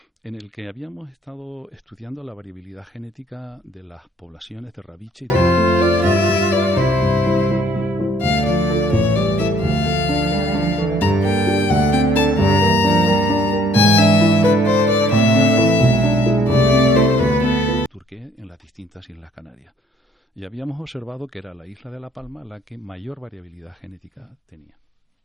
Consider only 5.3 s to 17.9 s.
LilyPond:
<<
  \new Staff \with { instrumentName = "Violin" } { \time 6/8 \key c \major \tempo 4. = 87 c''4 d''8 e''4 d''8 | c''4. r4. | \key d \minor f''8 d''4 cis''8 d''8 e''8 | f''2~ f''8 r8 |
bes''8 g''4 fis''8 g''8 a''8 | bes''2~ bes''8 r8 | \key a \minor gis''8 e''4 b'8 c''8 d''8 | e''2~ e''8 r8 |
d''4 c''8 b'8 a'4 | }
  \new Staff \with { instrumentName = "Grand piano" } { \time 6/8 \key c \major f,8 a8 <f' c''>8 g,8 g8 <f' b'>8 | c,8 g,8 <g e' c''>8 <g e' c''>8 g8 <g e' c''>8 | \key d \minor d,8 f8 <f' a'>8 a,,8 g8 <e' a'>8 | d,8 a8 d'8 a'8 d'8 a'8 |
g,8 bes8 <d' g'>8 d,8 c'8 <d' a'>8 | g,8 bes8 d'8 bes'8 d'8 bes'8 | \key a \minor gis,8 d'8 e'8 b'8 d''8 b'8 | a,8 c'8 <e' a'>8 b,,8 d'8 <e' gis'>8 |
c,8 c'8 <e' a'>8 d,8 b8 <f' b'>8 | }
  \new Staff \with { instrumentName = "Cello" } { \clef bass \time 6/8 \key c \major f'2. | e'2~ e'16 r8. | \key d \minor d4. e4. | f4. g8 f8 e8 |
d4. d4. | d8 e8 f8 g4. | \key a \minor e4. d4. | c8 d8 e8 gis4. |
a4. b4. | }
>>